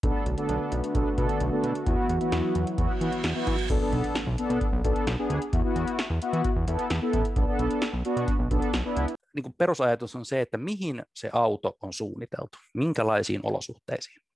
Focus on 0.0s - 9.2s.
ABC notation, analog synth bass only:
X:1
M:4/4
L:1/16
Q:1/4=131
K:Bm
V:1 name="Analog synth bass" clef=bass
B,,, z B,,, z B,,, z B,,, z B,,, z B,, z B,,, z B,, z | E,, z E,, z E,, z E,, z E,, z E, z E,, z E, z | B,,, z B,,, z2 B,,, z B,, z B,,, B,,, z B,,, z D,, z | E,, z E,, z2 E,, z E, z E,, E,, z E,, z A,,, z |
B,,, z B,,, z2 B,,, z B,, z B,,, B,,, z B,,, z C,, z |]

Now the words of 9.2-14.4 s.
niin kuin perusajatus on se, että mihin se auto on suunniteltu, minkälaisiin olosuhteisiin.